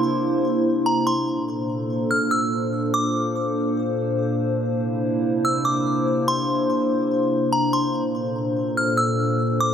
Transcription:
Already playing: ambient pad C3 A#3 D4 E4 C5, synth bell C6
0.86 synth bell A#5
1.07 synth bell C6
1.27 ambient pad A#2 A#3 D4 A4 C5
2.11 synth bell F6
2.31 synth bell E6
2.94 synth bell D6
4.61 ambient pad C3 E4
5.45 synth bell E6
5.65 synth bell D6
6.28 synth bell C6
7.53 synth bell A#5
7.73 synth bell C6
7.94 ambient pad A#2 A4
8.77 synth bell F6
8.97 synth bell E6
9.61 synth bell D6

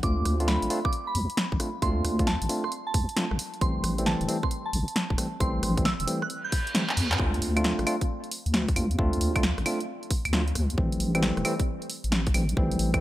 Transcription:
0.03 wobble bass D2, tine electric piano A3 C4 D4 F4, synth bell D6, kick, closed hi-hat
0.25 wobble bass D2, cross-stick, open hi-hat
0.40 tine electric piano A3 C4 D4 F4, closed hi-hat
0.48 synth bell B5, snare
0.62 wobble bass A1, closed hi-hat
0.70 tine electric piano A3 C4 D4 F4, open hi-hat
0.85 synth bell D6, kick, cross-stick
0.93 closed hi-hat
1.07 synth bell B5
1.15 wobble bass D2, open hi-hat
1.30 closed hi-hat
1.37 snare, closed hi-hat
1.52 wobble bass A1, kick
1.60 tine electric piano A3 C4 D4 F4, cross-stick, open hi-hat
1.82 wobble bass D2, tine electric piano A3 C4 D4 F4, synth bell C6, kick, closed hi-hat
2.05 wobble bass D2, cross-stick, open hi-hat
2.19 tine electric piano A3 C4 D4 F4, kick, closed hi-hat
2.27 synth bell A5, snare
2.42 wobble bass A1, closed hi-hat
2.49 tine electric piano A3 C4 D4 F4, open hi-hat
2.64 synth bell C6, cross-stick
2.72 closed hi-hat
2.87 synth bell A5
2.94 wobble bass D2, kick, open hi-hat
3.09 closed hi-hat
3.17 tine electric piano A3 C4 D4 F4, snare, closed hi-hat
3.31 wobble bass A1, cross-stick
3.39 open hi-hat
3.54 closed hi-hat
3.61 wobble bass A1, tine electric piano E3 G3 A3 C4, synth bell C6, kick, closed hi-hat
3.84 wobble bass A1, cross-stick, open hi-hat
3.98 tine electric piano E3 G3 A3 C4, closed hi-hat
4.06 synth bell A5, snare
4.21 wobble bass E1, closed hi-hat
4.28 tine electric piano E3 G3 A3 C4, open hi-hat
4.43 synth bell C6, kick, cross-stick
4.51 closed hi-hat
4.66 synth bell A5
4.73 wobble bass A1, open hi-hat
4.88 closed hi-hat
4.96 snare, closed hi-hat
5.10 wobble bass E1, kick
5.18 tine electric piano E3 G3 A3 C4, cross-stick, open hi-hat
5.40 wobble bass A1, tine electric piano E3 G3 A3 C4, synth bell C6, kick, closed hi-hat
5.63 wobble bass A1, cross-stick, open hi-hat
5.77 tine electric piano E3 G3 A3 C4, kick, closed hi-hat
5.85 synth bell E6, snare
6.00 wobble bass E1, closed hi-hat
6.07 tine electric piano E3 G3 A3 C4, open hi-hat
6.22 synth bell F#6, cross-stick
6.30 closed hi-hat, reverse cymbal
6.44 synth bell G6
6.52 kick, open hi-hat
6.67 closed hi-hat
6.75 tine electric piano E3 G3 A3 C4, snare, closed hi-hat
6.89 clap
6.97 wobble bass E2, open hi-hat
7.12 clap, closed hi-hat
7.19 wobble bass D2, tine electric piano A3 C4 D4 F4, kick
7.34 closed hi-hat
7.42 wobble bass D2, open hi-hat
7.56 tine electric piano A3 C4 D4 F4, cross-stick, closed hi-hat, claves
7.64 snare
7.79 wobble bass A1, cross-stick, closed hi-hat
7.87 tine electric piano A3 C4 D4 F4, open hi-hat, claves
8.01 kick, closed hi-hat
8.24 closed hi-hat
8.31 open hi-hat
8.46 wobble bass D2, closed hi-hat
8.54 snare
8.68 kick, closed hi-hat
8.76 wobble bass D2, tine electric piano A3 C4 D4 F4, open hi-hat, claves
8.91 closed hi-hat
8.99 wobble bass D2, tine electric piano A3 C4 D4 F4, kick
9.13 closed hi-hat
9.21 wobble bass D2, open hi-hat
9.36 tine electric piano A3 C4 D4 F4, kick, cross-stick, closed hi-hat, claves
9.43 snare
9.58 wobble bass A1, cross-stick, closed hi-hat
9.66 tine electric piano A3 C4 D4 F4, open hi-hat, claves
9.80 closed hi-hat
10.03 closed hi-hat
10.11 kick, open hi-hat
10.25 wobble bass D2, closed hi-hat, claves
10.33 tine electric piano A3 C4 D4 F4, snare
10.48 closed hi-hat
10.55 wobble bass D2, cross-stick, open hi-hat
10.70 closed hi-hat
10.78 wobble bass A1, tine electric piano E3 G3 A3 C4, kick
10.92 closed hi-hat
11.00 wobble bass A1, open hi-hat
11.15 tine electric piano E3 G3 A3 C4, cross-stick, closed hi-hat, claves
11.23 snare
11.37 wobble bass E1, cross-stick, closed hi-hat
11.45 tine electric piano E3 G3 A3 C4, open hi-hat, claves
11.60 kick, closed hi-hat
11.82 closed hi-hat
11.90 open hi-hat
12.04 wobble bass A1, closed hi-hat
12.12 snare
12.27 kick, closed hi-hat
12.34 wobble bass A1, tine electric piano E3 G3 A3 C4, open hi-hat, claves
12.49 closed hi-hat
12.57 wobble bass A1, tine electric piano E3 G3 A3 C4, kick
12.71 closed hi-hat
12.79 wobble bass A1, open hi-hat
12.94 tine electric piano E3 G3 A3 C4, kick, cross-stick, closed hi-hat, claves

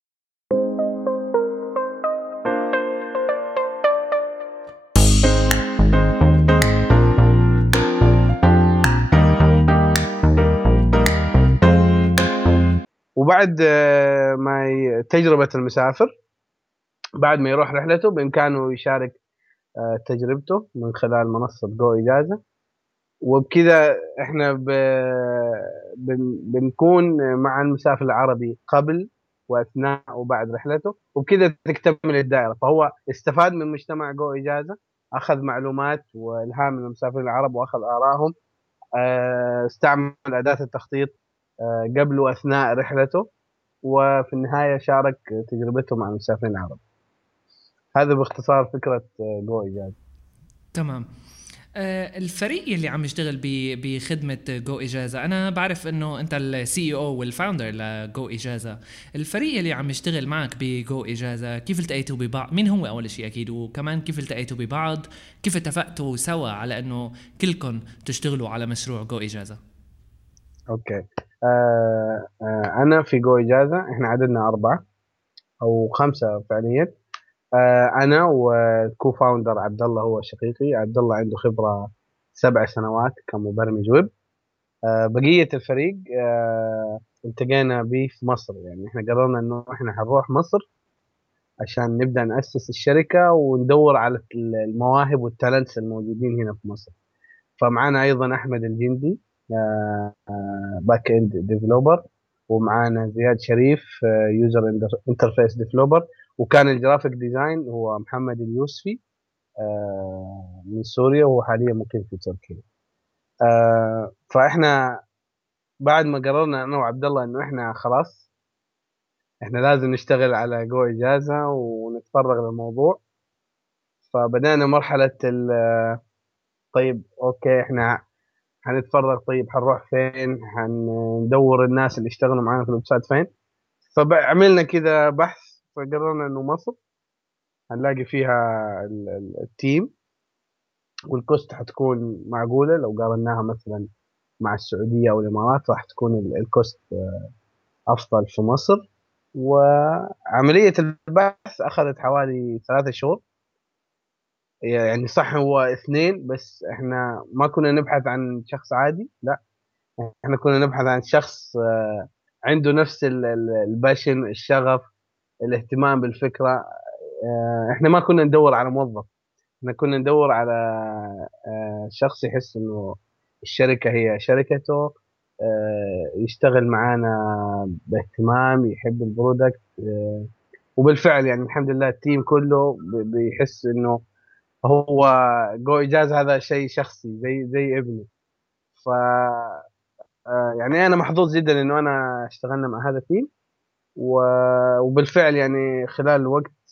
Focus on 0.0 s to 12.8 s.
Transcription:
0.51 grand piano G#3 C4 D#4 C5, synth pluck C5
0.79 synth pluck D#5
1.07 synth pluck C5
1.34 synth pluck A#4
1.76 synth pluck C5
2.04 synth pluck D#5
2.45 grand piano A#3 D4 F4 C5
2.73 synth pluck C5
3.15 synth pluck C5
3.29 synth pluck D5
3.56 synth pluck C5
3.84 synth pluck D5
4.12 synth pluck D5
4.96 analog synth bass G#1, crash
5.23 grand piano G#3 C4 D#4 C5
5.51 finger snap
5.79 analog synth bass G#1
5.93 grand piano G#3 C4 D#4 C5
6.21 analog synth bass D#2
6.48 grand piano G#3 C4 D#4 C5
6.62 analog synth bass G#1, finger snap
6.90 analog synth bass A#1, grand piano F3 C4 D4 A#4
7.18 analog synth bass A#1
7.73 grand piano F3 C4 D4 A#4, finger snap
8.01 analog synth bass A#1, grand piano D5
8.29 grand piano F5
8.43 analog synth bass F2, grand piano F3 C4 D4 G4
8.84 analog synth bass A#1, grand piano A#5, finger snap
9.12 analog synth bass D#2, grand piano G3 A#3 D#4 A#4
9.40 analog synth bass D#2
9.68 grand piano G3 A#3 D#4 G4
9.96 finger snap
10.23 analog synth bass D#2
10.37 grand piano G3 A#3 D#4 A#4
10.65 analog synth bass A#1
10.93 grand piano G3 A#3 D#4 A#4
11.06 analog synth bass D#2, finger snap
11.34 analog synth bass C2
11.62 analog synth bass F2, grand piano G#3 C4 F4 C5
12.18 grand piano G#3 C4 F4 C5, finger snap
12.46 analog synth bass F2

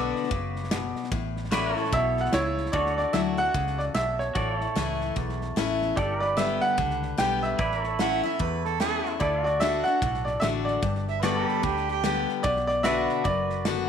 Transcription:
Already playing: fingered electric bass B1, steel-string acoustic guitar B2 D3 B3 D4 F#4, pedal steel guitar F#4 B4 D5, upright piano D6
0.16 snare
0.23 snare
0.31 fingered electric bass F#1, steel-string acoustic guitar C#3, kick, snare
0.56 snare
0.64 snare
0.71 steel-string acoustic guitar B2, snare, hi-hat pedal
0.96 snare
1.04 snare
1.11 fingered electric bass A1, steel-string acoustic guitar A2, kick, snare
1.37 snare
1.45 snare
1.51 steel-string acoustic guitar E3 A3 C#4 E4, pedal steel guitar F#4 B4 D5, snare, hi-hat pedal
1.74 pedal steel guitar E4 A4 C#5, snare
1.84 snare
1.92 fingered electric bass B1, steel-string acoustic guitar B2, upright piano E5, kick, snare
2.17 upright piano F#5, snare
2.25 snare
2.33 fingered electric bass C#2, steel-string acoustic guitar C#3, upright piano E4 C#5, snare, hi-hat pedal
2.58 snare
2.66 snare
2.72 fingered electric bass D2, steel-string acoustic guitar D3, pedal steel guitar F#4 A4 C#5, upright piano D5, kick, snare
2.86 snare
2.96 pedal steel guitar D5, upright piano D5, snare
3.13 fingered electric bass D2, steel-string acoustic guitar F#3 A3 E4 F#4, upright piano E5, snare, hi-hat pedal
3.37 steel-string acoustic guitar E4 F#4, upright piano F#5, snare
3.54 fingered electric bass C#2, steel-string acoustic guitar C#3, kick, snare
3.67 snare
3.78 upright piano D5, snare
3.94 fingered electric bass B1, steel-string acoustic guitar B2, upright piano E5, snare, hi-hat pedal
4.19 upright piano C#5, snare
4.35 fingered electric bass A1, steel-string acoustic guitar A2, pedal steel guitar F#4 A4 D5, kick, snare
4.57 pedal steel guitar E4 C#5, snare
4.75 fingered electric bass C#2, steel-string acoustic guitar E3 A3 C#4 E4, snare, hi-hat pedal
5.01 snare
5.16 fingered electric bass B1, steel-string acoustic guitar E2, kick, snare
5.29 snare
5.41 snare
5.56 fingered electric bass A1, steel-string acoustic guitar E3 A3 C#4 E4, snare, hi-hat pedal
5.82 snare
5.96 fingered electric bass G1, steel-string acoustic guitar G2, pedal steel guitar G4 A4 D5, upright piano D5, kick, snare
6.20 pedal steel guitar B4, upright piano D5, snare
6.37 steel-string acoustic guitar D3 G3 B3 G4, upright piano E5, snare, hi-hat pedal
6.61 upright piano F#5, snare
6.78 fingered electric bass C#2, steel-string acoustic guitar D3, kick, snare
6.90 snare
7.02 snare
7.18 fingered electric bass B1, steel-string acoustic guitar D3 G3 B3 G4, upright piano G5, snare, hi-hat pedal
7.43 upright piano E5, snare
7.59 fingered electric bass A1, steel-string acoustic guitar A2, pedal steel guitar E4 B4 D5, kick, snare
7.71 snare
7.81 pedal steel guitar C#5, snare
7.85 pedal steel guitar A4
7.99 steel-string acoustic guitar E3 A3 C#4 E4, harmonica F#5, snare, hi-hat pedal
8.23 steel-string acoustic guitar C#4 E4, harmonica E5, snare
8.39 steel-string acoustic guitar E2, fingered electric bass E2, harmonica B4, kick, snare
8.65 harmonica A4, snare
8.80 steel-string acoustic guitar E3 A3 C#4 E4, harmonica A4, snare, hi-hat pedal
9.05 snare
9.20 fingered electric bass D2, steel-string acoustic guitar D3, pedal steel guitar E4 A4 D5, upright piano D5, kick, snare
9.44 pedal steel guitar F#4, upright piano D5, snare
9.60 steel-string acoustic guitar D3 A3 D4 F#4, upright piano E5, snare, hi-hat pedal
9.84 steel-string acoustic guitar D4 F#4, upright piano F#5, snare
10.02 fingered electric bass B1, steel-string acoustic guitar A2, kick, snare
10.14 snare
10.25 upright piano D5, snare
10.40 fingered electric bass A1, steel-string acoustic guitar D3 A3 D4 F#4, upright piano E5, snare, hi-hat pedal
10.65 upright piano D5, snare
10.82 fingered electric bass G1, steel-string acoustic guitar G2, kick, snare
10.95 snare
11.08 harmonica E5, snare
11.22 steel-string acoustic guitar D3 G3 B3 G4, pedal steel guitar F#4 A4 D5, harmonica B4, snare, hi-hat pedal
11.36 harmonica A4
11.43 pedal steel guitar G4
11.48 pedal steel guitar B4, snare
11.63 fingered electric bass D2, steel-string acoustic guitar D3, harmonica G4, kick, snare
11.77 snare
11.88 harmonica G4, snare
12.04 steel-string acoustic guitar D3 G3 B3 G4, snare, hi-hat pedal
12.29 snare
12.43 fingered electric bass B1, steel-string acoustic guitar B2, upright piano D5, kick, snare
12.56 snare
12.67 upright piano D5, snare
12.83 steel-string acoustic guitar D3 B3 D4 F#4, pedal steel guitar F#4 B4 D5, upright piano E5, snare, hi-hat pedal
13.09 snare
13.24 fingered electric bass F#1, steel-string acoustic guitar F#2, upright piano D5, kick, snare
13.50 snare
13.65 steel-string acoustic guitar D3 B3 D4 F#4, snare, hi-hat pedal

